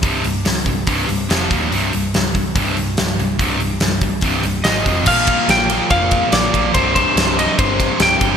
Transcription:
<<
  \new Staff \with { instrumentName = "Lead electric guitar" } { \time 4/4 \key c \minor \tempo 4 = 143 r1 | r1 | r2. ees''4 | f''4 g''4 f''4 d''4 |
c''8 c''4 ees''8 c''4 g''4 | }
  \new Staff \with { instrumentName = "Distorted electric guitar" } { \clef bass \time 4/4 \key c \minor <c, g, c>8 <c, g,>8 <c, g,>8 <c, g,>8 <c, g, c>8 <c, g,>8 <f, c f>8 <ees, bes, ees>8 | <c, g, c>8 <c, g,>8 <c, g,>8 <c, g,>8 <c, g, c>8 <c, g,>8 <c, g,>8 <c, g,>8 | <c, g, c>8 <c, g,>8 <c, g,>8 <c, g,>8 <c, g, c>8 <c, g,>8 <aes, ees aes>8 <f, c f>8 | <bes, f bes>4. <bes, f bes>2~ <bes, f bes>8 |
<c, g, c>4. <c, g, c>2~ <c, g, c>8 | }
  \new Staff \with { instrumentName = "Distorted electric guitar" } { \clef bass \time 4/4 \key c \minor <c, g, c>8 <c, g,>8 <c, g,>8 <c, g,>8 <c, g, c>8 <c, g,>8 <f, c f>8 <ees, bes, ees>8 | <c, g, c>8 <c, g,>8 <c, g,>8 <c, g,>8 <c, g, c>8 <c, g,>8 <c, g,>8 <c, g,>8 | <c, g, c>8 <c, g,>8 <c, g,>8 <c, g,>8 <c, g, c>8 <c, g,>8 <aes, ees aes>8 <f, c f>8 | <bes, f bes>2.~ <bes, f bes>8 <bes, f bes>8 |
<c, g, c>2.~ <c, g, c>8 <c, g, c>8 | }
  \new Staff \with { instrumentName = "Picked electric bass" } { \clef bass \time 4/4 \key c \minor c,,8 c,,8 c,,8 c,,8 c,,8 c,,8 f,,8 ees,,8 | c,,8 c,,8 c,,8 c,,8 c,,8 c,,8 c,,8 c,,8 | c,,8 c,,8 c,,8 c,,8 c,,8 c,,8 aes,,8 f,,8 | bes,,4 bes,,4 f,,4 bes,,8 bes,,8 |
c,,4 c,,4 g,,4 c,,8 g,,8 | }
  \new DrumStaff \with { instrumentName = "Drums" } \drummode { \time 4/4 <hho bd>8 hho8 <hho sn>8 <hho bd>8 <hho bd>8 hho8 <hho sn>8 <hho bd>8 | hho8 hho8 <hho sn>8 <hho bd>8 <hho bd>8 hho8 <hho sn>8 hho8 | <hho bd>8 hho8 <hho sn>8 <hho bd>8 <hho bd>8 hho8 <hho sn>8 <hho bd>8 | <cymc bd>8 <bd cymr>8 <cymr sn>8 cymr8 <bd cymr>8 <bd cymr>8 <cymr sn>8 <bd cymr>8 |
<bd cymr>8 <bd cymr>8 <cymr sn>8 cymr8 <bd cymr>8 <bd cymr>8 <cymr sn>8 <bd cymr>8 | }
>>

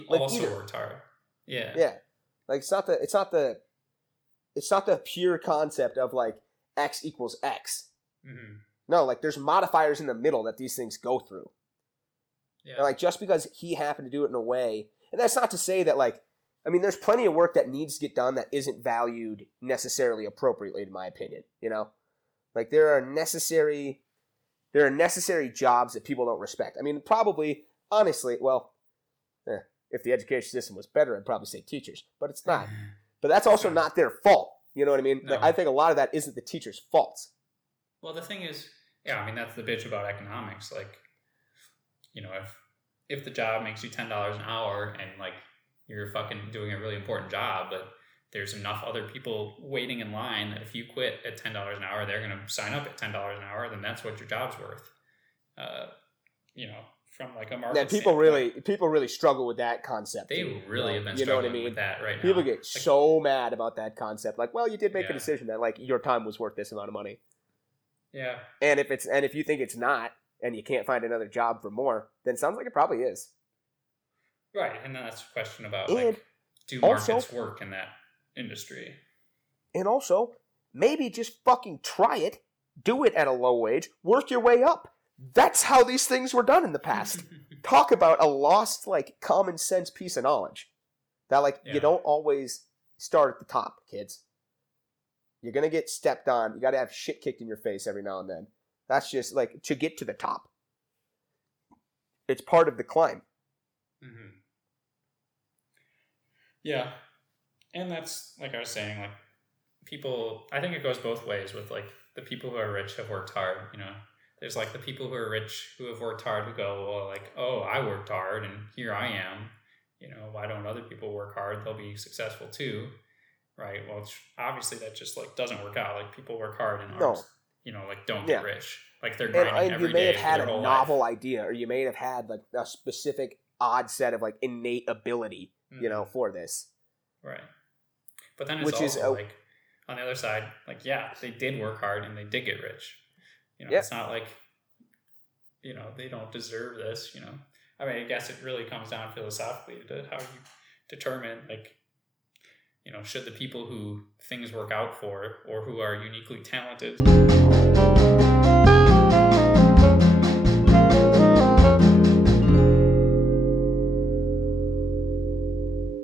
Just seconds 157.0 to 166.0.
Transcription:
<<
  \new Staff \with { instrumentName = "Vibraphone" } { \time 4/4 \key f \minor \tempo 4 = 133 <d' aes' c''>1 | <des' f' aes' c''>1 | <des' f' aes' bes'>1 | <d' aes' c''>1~ |
<d' aes' c''>1 | }
  \new Staff \with { instrumentName = "Tenor saxophone" } { \time 4/4 \key f \minor r4. g8 aes8 c'8 f'8 aes'8 | g'8 f'8 ees'8 c'8 des'8 r4. | f'8 des'8 ees'8 c'8 des'8 r4. | r1 |
r1 | }
  \new Staff \with { instrumentName = "Nylon-string guitar" } { \clef bass \time 4/4 \key f \minor << { <c' d' aes'>4 <c' d' aes'>4. <c' d' aes'>4. | <f aes des'>4. <f aes des'>4 <f aes des'>4. | <f aes des'>4 <f aes des'>4 r8 <f aes des'>4. | <f c' d' aes'>1~ |
<f c' d' aes'>1 | } \\ { f2 c2 | bes,2 f,2 | bes,2 f,2 | r1 |
r1 | } >> }
  \new Staff \with { instrumentName = "Upright bass" } { \clef bass \time 4/4 \key f \minor f,,8 f,,4. c,4. f,,8 | bes,,8 bes,,4. f,4. bes,,8 | bes,,8 bes,,4. f,4. bes,,8 | f,,1~ |
f,,1 | }
  \new DrumStaff \with { instrumentName = "Drums" } \drummode { \time 4/4 <bd sn>8 <ss sn>8 sn8 <bd sn>8 <bd ss sn>8 sn8 sn8 <bd sn>8 | <bd ss sn>8 sn8 <ss sn>8 <bd sn>8 <bd sn>8 sn8 <ss sn>8 <bd sn>8 | <bd sn>8 <ss sn>8 sn8 <bd sn>8 <bd ss sn>8 sn8 sn8 <bd sn>8 | r4 r4 r4 r4 |
r4 r4 r4 r4 | }
>>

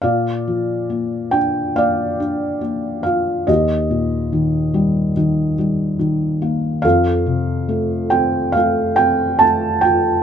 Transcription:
<<
  \new Staff \with { instrumentName = "Felt piano" } { \time 4/4 \key bes \major \tempo 4 = 70 << { f''4. g''8 f''4. f''8 | ees''2 r2 | f''4. g''8 f''8 g''8 a''8 g''8 | } \\ { d''2 d''2 | g'2 r2 | a'2 a'2 | } >> }
  \new Staff \with { instrumentName = "Felt piano" } { \time 4/4 \key bes \major bes,8 f8 bes8 d'8 bes8 d'8 bes8 f'8 | ees,8 bes,8 ees8 g8 ees8 g8 ees8 bes8 | f,8 c8 a8 c'8 a8 c'8 a8 f'8 | }
>>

